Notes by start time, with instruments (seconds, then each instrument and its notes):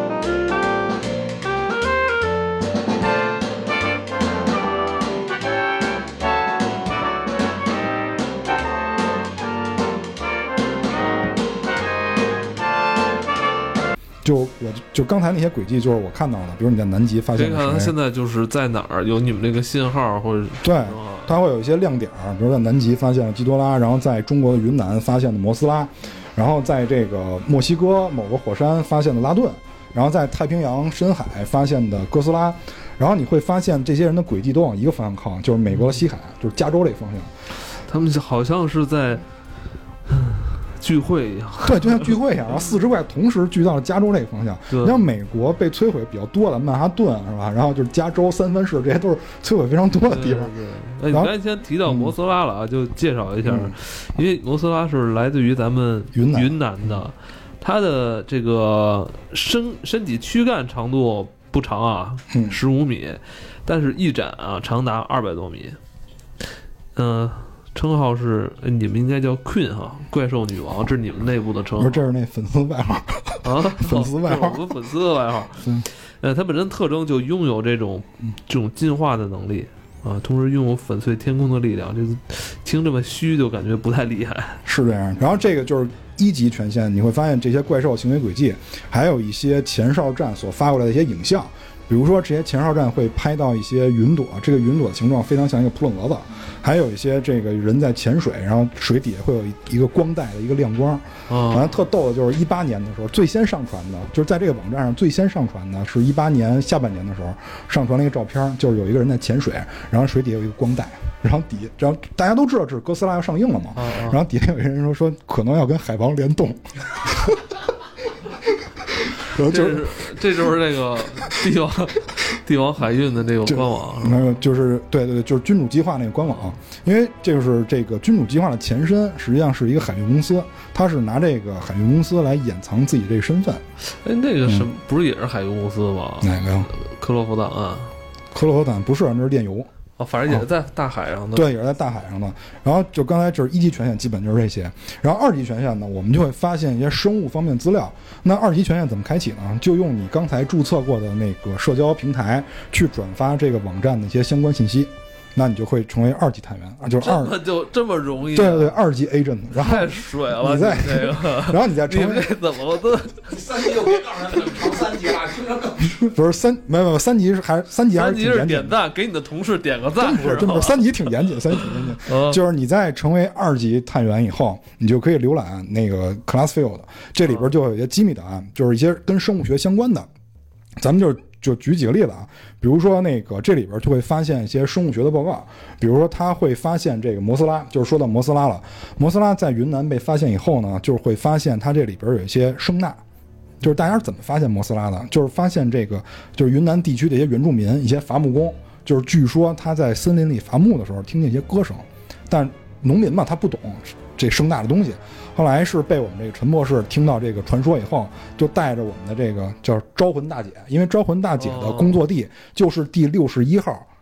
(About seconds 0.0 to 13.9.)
Already playing: upright bass A#1, grand piano G3 C4 F4 A4, steel-string acoustic guitar D4 A4 C5
0.10 alto saxophone D#4
0.22 upright bass C2, steel-string acoustic guitar A#3 D4 A4 C5, kick, hi-hat pedal, ride
0.26 alto saxophone F4
0.48 grand piano G3 C4 F4 A4, alto saxophone G4, ride
0.61 upright bass A1, steel-string acoustic guitar A#3 D4 A4 C5, kick, ride
0.89 snare
1.02 upright bass A#1, steel-string acoustic guitar A#3 D4 A4 C5, kick, hi-hat pedal, ride
1.29 ride
1.41 upright bass C2, steel-string acoustic guitar C3 A#3 D#4 G4, alto saxophone G4, kick, ride
1.56 snare
1.67 alto saxophone A#4, muted upright bass stroke, snare
1.81 upright bass D#2, steel-string acoustic guitar C3 A#3 D#4 G4, alto saxophone C5, kick, hi-hat pedal, ride
2.08 alto saxophone A#4, ride
2.21 upright bass F2, steel-string acoustic guitar F2 D#3 A3 D4, alto saxophone A4, kick, ride
2.59 steel-string acoustic guitar F2 D#3 A3 D4, upright bass G2, snare, hi-hat pedal
2.74 snare
2.87 grand piano A#2 G3 C4 F4 A4, snare
3.00 upright bass A#2, trombone section A#2 D3 F3 A3 C4 A4, steel-string acoustic guitar A#3 D4 A4 C5, trumpet section F4 C5 D5 A5, kick, crash
3.40 upright bass A2, steel-string acoustic guitar A#3 D4 A4 C5, kick, snare, hi-hat pedal, ride
3.67 trombone section F3 A3 D4, trumpet section C4 F4 A4 D5, snare, ride
3.80 upright bass G2, trombone section F3 A3 D4, steel-string acoustic guitar A#3 D4, trumpet section C4 F4 A4 D5, kick, ride
3.84 steel-string acoustic guitar A4 C5
4.07 trombone section F3 A3 C4, trumpet section A3 D4 F4, ride
4.11 trumpet section C5
4.18 upright bass F2, trombone section F3 A3 C4, kick, snare, hi-hat pedal, ride
4.22 trumpet section A3 D4 F4 C5, steel-string acoustic guitar A#3 D4 A4 C5
4.45 trombone section G3 B3 D4, snare, ride
4.51 trumpet section B3 E4 G4 D5
4.59 upright bass E2, trombone section E3 B3 D4 G4, steel-string acoustic guitar E3 B3
4.63 steel-string acoustic guitar D4 G4
4.87 ride
5.00 upright bass D2, steel-string acoustic guitar E3 B3 D4 G4, kick, snare, hi-hat pedal, ride
5.26 trumpet section D4 G4 B4 F#5, trombone section F#4, ride
5.40 upright bass A1, steel-string acoustic guitar A2 G3 C#4 E4, trombone section C#4 E4 G4, trumpet section E4 A4 C#5 G5, kick, ride
5.64 muted upright bass stroke
5.80 upright bass C#2, steel-string acoustic guitar A2 G3 C#4 E4, kick, snare, hi-hat pedal, ride
6.07 ride
6.19 upright bass D2, trombone section C#3 E3 F#3 A3 C#4 E4 F#4, steel-string acoustic guitar D3 F#3 C#4 E4, trumpet section F#4 C#5 E5 A5, kick, ride
6.45 muted upright bass stroke, snare
6.59 upright bass A1, steel-string acoustic guitar D3 F#3 C#4 E4, kick, snare, hi-hat pedal, ride
6.72 upright bass F#1
6.85 upright bass D1, trombone section F#3 A3 D4, kick, ride
6.90 trumpet section A3 E4 F#4 D5
6.99 upright bass C#2, steel-string acoustic guitar D3 F#3 C#4 E4, trombone section F#3 A3 D4, trumpet section A3 E4, kick
7.03 trumpet section F#4 D5
7.26 trombone section F#3 A3 C#4, snare
7.30 trumpet section A3 E4 F#4 C#5
7.38 upright bass F#1, steel-string acoustic guitar D3 F#3 C#4 E4, trombone section F#3 A3 C#4, kick, snare, hi-hat pedal, ride
7.43 trumpet section A3 E4 F#4 C#5
7.58 trumpet section C#5
7.66 trombone section G3 C4 D#4, trumpet section C4 G4 A4 D#5, snare, ride
7.78 upright bass A1, steel-string acoustic guitar A2 G3 C4 D#4
8.18 upright bass C2, steel-string acoustic guitar A2 G3 C4 D#4, kick, snare, hi-hat pedal, ride
8.45 trombone section D#3 C4 D4 D#4 F#4 G4, trumpet section D#4 A4 C5 G5, ride
8.58 upright bass D2, trombone section C3 F#3 A3, steel-string acoustic guitar D3 F#3 C4 D#4, kick, ride
8.63 trumpet section F#4 C5 D#5 A5
8.98 upright bass F#2, steel-string acoustic guitar D3 F#3 C4 D#4, kick, snare, hi-hat pedal, ride
9.25 ride
9.36 upright bass G2, trombone section D3 F3 A#3, steel-string acoustic guitar G3 A#3 F4 A4, trumpet section G#5, kick, ride
9.41 trumpet section F4 A#4 D5 A5
9.65 ride
9.77 upright bass F2, steel-string acoustic guitar G3 A#3 F4 A4, trombone section G3 A#3 F4 A4, kick, snare, hi-hat pedal, ride
10.04 ride
10.16 upright bass D2, trombone section F3 A#3 D4, steel-string acoustic guitar G3 A#3 F4, trumpet section F4, kick, ride
10.21 trumpet section A#3 A4 D5, steel-string acoustic guitar A4
10.44 trombone section C4, trumpet section D4 F4
10.48 trumpet section A3 C5
10.56 upright bass C2, steel-string acoustic guitar G3 A#3 F4 A4, trumpet section A3 D4 F4 C5, trombone section C4, kick, snare, hi-hat pedal, ride
10.83 trombone section F#3 C4 D#4, trumpet section C4 F#4 A#4 D#5, snare, ride
10.96 upright bass G#1, trombone section F#3 A#3 C4 G#4, steel-string acoustic guitar G#3 C4 F#4 A#4
11.23 kick
11.37 upright bass A#1, steel-string acoustic guitar G#3 C4 F#4 A#4, kick, snare, hi-hat pedal, ride
11.50 snare
11.63 trombone section C4 D#4 F#4, trumpet section D#4 A#4 C5 F#5, snare, ride
11.76 upright bass F#1, trombone section C3 D#3 G#3, steel-string acoustic guitar G#3 C4 F#4 A#4, trumpet section D#5, kick, ride
11.81 trumpet section F#4 C5 G#5
12.16 upright bass G#1, steel-string acoustic guitar G#3 C4 F#4 A#4, kick, snare, hi-hat pedal, ride
12.43 ride
12.56 upright bass A#1, trombone section D3 F3 A3, steel-string acoustic guitar A#3 D4 A4 C5, trumpet section F4 C5 D5 A5, kick, ride
12.82 muted upright bass stroke
12.96 upright bass F1, trombone section D3 A#3 C4 A4, steel-string acoustic guitar A#3 D4 A4 C5, kick, snare, hi-hat pedal, ride
13.22 trombone section F3 A3 D4, ride
13.26 trumpet section C4 F4 A4 D5
13.36 upright bass C2, trombone section F3 A3 D4, steel-string acoustic guitar A#3 D4 A4 C5, kick, ride
13.40 trumpet section C4 F4 A4 D5
13.75 upright bass D2, trombone section A3 D4 F4, steel-string acoustic guitar A#3 D4 A4 C5, kick, snare, hi-hat pedal, ride
13.79 trumpet section D4 A4 C5 F5
13.87 upright bass A#1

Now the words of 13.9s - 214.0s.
就我就刚才那些轨迹，就是我看到的，比如你在南极发可以看他现在就是在哪儿有你们这个信号或者对啊，它会有一些亮点儿，比如在南极发现了基多拉，然后在中国的云南发现的摩斯拉，然后在这个墨西哥某个火山发现的拉顿，然后在太平洋深海发现的哥斯拉，然后你会发现这些人的轨迹都往一个方向靠，就是美国的西海，就是加州这个方向。他们好像是在嗯聚会一样。对，就像聚会一样，然后四只怪同时聚到了加州那个方向。你像美国被摧毁比较多的曼哈顿是吧？然后就是加州、三藩市，这些都是摧毁非常多的地方。对，哎，你刚才先提到摩斯拉了啊，就介绍一下嗯，因为摩斯拉是来自于咱们云南云南的，它的这个身身体躯干长度不长啊，嗯十五米，但是翼展啊长达二百多米。嗯、称号是呃你们应该叫 Queen 哈，怪兽女王，这是你们内部的称号不是这是那粉丝外号，啊，粉丝外号我们粉丝的外号。嗯呃，它本身特征就拥有这种这种进化的能力啊，同时拥有粉碎天空的力量。这个听这么虚，就感觉不太厉害。是这样。然后这个就是一级权限，你会发现这些怪兽行为轨迹，还有一些前哨站所发过来的一些影像。比如说，这些前哨站会拍到一些云朵，这个云朵的形状非常像一个扑棱蛾子，还有一些这个人在潜水，然后水底下会有一一个光带的一个亮光。啊。反正，特逗的就是一八年的时候，最先上传的，就是在这个网站上最先上传的是一八年下半年的时候上传了一个照片，就是有一个人在潜水，然后水底有一个光带，然后底，然后大家都知道这是哥斯拉要上映了嘛，然后底下有一个人说说可能要跟海王联动，然后就是这就是这个帝王帝王海运的这个官网啊那个就是对对对，就是君主计划那个官网，因为这就是这个君主计划的前身，实际上是一个海运公司，它是拿这个海运公司来掩藏自己这个身份。哎，那个什么不是也是海运公司吗？哪个呀？克洛弗档案克洛弗坦不是，那是炼油。啊，反正也是在大海上的。对，也是在大海上的。然后就刚才就是一级权限，基本就是这些。然后二级权限呢，我们就会发现一些生物方面资料。那二级权限怎么开启呢？就用你刚才注册过的那个社交平台去转发这个网站的一些相关信息，那你就会成为二级探员啊，就是二这就这么容易？对对对，二级 agent。然后太水了，你再这个， 然后你再成为这怎么都三级就别告诉他怎么成三级了，听着更不是三没有没有三级是还三级还三级是挺严谨的。是点赞，给你的同事点个赞，真不是，真不是，三级挺严谨，三级挺严谨。嗯就是你在成为二级探员以后，你就可以浏览那个 Classfield，这里边就会有一些机密档案，就是一些跟生物学相关的。咱们就就举几个例子啊，比如说那个这里边就会发现一些生物学的报告，比如说他会发现这个摩斯拉，就是说到摩斯拉了，摩斯拉在云南被发现以后呢，就会发现它这里边有一些声呐。就是大家是怎么发现摩斯拉的？就是发现这个，就是云南地区的一些原住民、一些伐木工，就是据说他在森林里伐木的时候听见一些歌声，但农民嘛他不懂这声大的东西。后来是被我们这个陈博士听到这个传说以后，就带着我们的这个叫招魂大姐，因为招魂大姐的工作地就是第六十一号